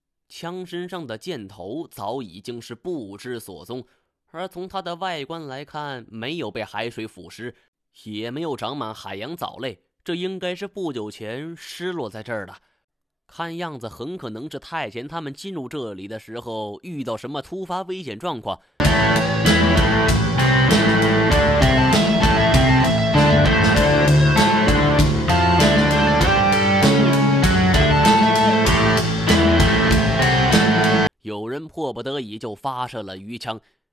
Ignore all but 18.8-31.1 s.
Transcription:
<<
  \new Staff \with { instrumentName = "Lead electric guitar" } { \time 4/4 \key a \mixolydian \tempo 4 = 98 cis''4. r2 r8 | r8 e''16 a''16 e''16 e''16 a''16 e''16 e''16 a''16 e''16 e''16 a''16 e''16 c''8~ | c''4. r4 a''8 e''16 d''16 c''16 d''16 | c''8 a'4 r4 e''16 a''8 e''8 c''16 |
g'8 r8 <c'' e''>8 <c'' e''>8 <c'' e''>8 <cis'' fis''>8 <cis'' fis''>8 <cis'' fis''>8 | }
  \new Staff \with { instrumentName = "Tonewheel organ" } { \time 4/4 \key a \mixolydian <cis' g' b'>1 | <cis' g' a'>1 | <e' fis' c''>1 | a'1 |
<cis' g' a'>1 | }
  \new Staff \with { instrumentName = "Overdriven electric guitar" } { \clef bass \time 4/4 \key a \mixolydian <a, a>8 a,8 <e e'>8 <a, a>8 a,8 <c c'>8 <a, a>4 | <d d'>8 <c c'>8 a,8 <a, a>8 <c c'>8 a,8 <d d'>8 <a, a>8 | <d d'>8 d8 <a a'>8 <d d'>8 d8 <f f'>8 <d d'>4 | <g g'>4 <cis' cis''>4 <fis fis'>8 <d d'>8 <a a'>4 |
<a, a>8 a,8 <e e'>8 <a, a>8 a,8 <c c'>8 <a, a>4 | }
  \new Staff \with { instrumentName = "Picked electric bass" } { \clef bass \time 4/4 \key a \mixolydian a,,8 a,,8 e,8 a,,8 a,,8 c,8 a,,4 | d,8 c,8 a,,8 a,,8 c,8 a,,8 d,8 a,,8 | d,8 d,8 a,8 d,8 d,8 f,8 d,4 | g,4 cis4 fis,8 d,8 a,4 |
a,,8 a,,8 e,8 a,,8 a,,8 c,8 a,,4 | }
  \new DrumStaff \with { instrumentName = "Drums" } \drummode { \time 4/4 <bd cymr>8 cymr8 <cymr sn>8 <bd cymr>8 <bd cymr>8 cymr8 <cymr sn>16 sn16 cymr8 | <bd cymr>8 <bd cymr>8 <cymr sn>8 <bd cymr>8 <bd cymr>8 cymr8 sn16 toml16 bd16 sn16 | <bd cymr>8 cymr8 <cymr sn>8 <bd cymr>8 <bd cymr>8 cymr8 <cymr sn>16 sn16 cymr8 | <bd cymr>8 cymr8 <cymr sn>8 cymr8 <bd cymr>8 <bd cymr>8 <cymr sn>16 sn16 cymr8 |
<bd cymr>8 cymr8 <cymr sn>8 <bd cymr>8 <bd cymr>8 cymr8 <cymr sn>8 cymr8 | }
>>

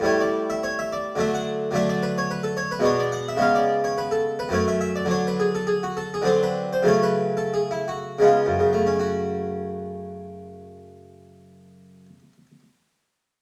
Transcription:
<<
  \new Staff \with { instrumentName = "Harpsichord" } { \time 3/4 \key a \major \tempo 4 = 100 cis''16 d''8 e''16 cis''16 e''16 d''8 e''16 fis''16 r8 | \key fis \minor e''16 d''16 b'16 cis''16 b'16 a'16 cis''16 b'16 cis''16 d''16 fis''16 e''16 | eis''16 d''8 cis''16 b'16 a'8 b'16 cis''16 e''16 e''16 d''16 | cis''16 b'16 gis'16 a'16 gis'16 fis'16 a'16 gis'16 a'16 b'8 c''16 |
cis''16 b'8 a'16 gis'16 e'16 fis'8 eis'4 | <fis, cis a cis' fis'>2.~ | <fis, cis a cis' fis'>2. | }
  \new Staff \with { instrumentName = "Harpsichord" } { \clef bass \time 3/4 \key a \major <a, g a e'>2 <d fis a d'>4 | \key fis \minor <d fis a d'>2 <b, gis b d'>4 | <cis gis b cis'>2 <fis, fis a cis'>4 | <d fis d'>2 <d fis c' d'>4 |
<cis fis a cis'>2 <cis gis b cis'>4 | r2. | r2. | }
>>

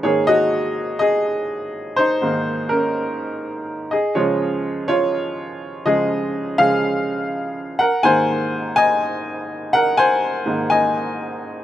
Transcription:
<<
  \new Staff \with { instrumentName = "Upright piano" } { \time 4/4 \key aes \mixolydian \tempo 4 = 124 <aes' des''>8 <ges' ees''>4. <aes' ees''>2 | <ees' c''>4. <des' bes'>2 r8 | <aes' ees''>8 <f' des''>4. <f' des''>2 | <aes' ees''>4. <aes' f''>2 r8 |
<bes' ges''>8 <c'' aes''>4. <ees'' aes''>2 | <bes' ges''>8 <c'' aes''>4. <ees'' aes''>2 | }
  \new Staff \with { instrumentName = "Upright piano" } { \clef bass \time 4/4 \key aes \mixolydian <aes, ees bes>8 r2. r8 | r8 <aes, ees bes>2.~ <aes, ees bes>8 | r8 <des f aes>8 r2. | <des f aes>4. <des f aes>8 r2 |
r8 <aes, ees bes>2.~ <aes, ees bes>8~ | <aes, ees bes>8 r4 <aes, ees bes>2~ <aes, ees bes>8 | }
>>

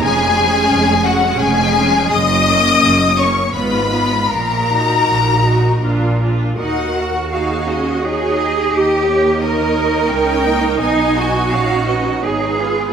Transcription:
<<
  \new Staff \with { instrumentName = "Violin section" } { \time 3/4 \key ees \minor \tempo 4 = 84 aes''4. ges''8 aes''4 | ees'''4. des'''8 ces'''4 | bes''2~ bes''8 r8 | ges''4 f''4 ees''4 |
ees''4 des''4 des''4 | ees''4 des''8 ces''8 ces''4 | }
  \new Staff \with { instrumentName = "Violin section" } { \time 3/4 \key ees \minor aes'4. ges'8 aes'4 | ees''4. des''8 ces''4 | bes'2~ bes'8 r8 | ges''4 f''8 ees''8 des''8 ees''8 |
ees''8 des''8 ees''4 g''4 | aes''4 f''8 ees''8 des''8 ces''8 | }
  \new Staff \with { instrumentName = "Viola section" } { \time 3/4 \key ees \minor << { des'8 des'4 des'4 des'8 | r8 des'4 des'8 f'8 f'8 | r8 ges'4 ges'8 f'8 f'8 | bes'4 aes'4 ges'8 g'8~ |
g'4 ees'2~ | ees'2 ees'8 f'8 | } \\ { aes8 aes4 aes4 aes8 | r8 bes4 bes8 ces'8 ces'8 | r8 ees'4 ees'8 d'8 d'8 | ges'4 ees'8 des'8 ees'4 |
ees'8 bes4. des'8 bes8 | ces'4 des'4 ces'4 | } >> }
  \new Staff \with { instrumentName = "Cello section" } { \clef bass \time 3/4 \key ees \minor f,4 f,4 f,4 | ges,4 ges,4 aes,4 | bes,4 bes,4 bes,4 | ees'8 ges'4. aes'4 |
g'4 bes'2 | ees'8 ges'4. aes'4 | }
  \new Staff \with { instrumentName = "Double bass section" } { \clef bass \time 3/4 \key ees \minor f,,4 f,,4 f,,4 | ges,,4 ges,,4 aes,,4 | bes,,4 bes,,4 bes,,4 | ees,2. |
ees,2 des,4 | ces,4 bes,,4 aes,,4 | }
>>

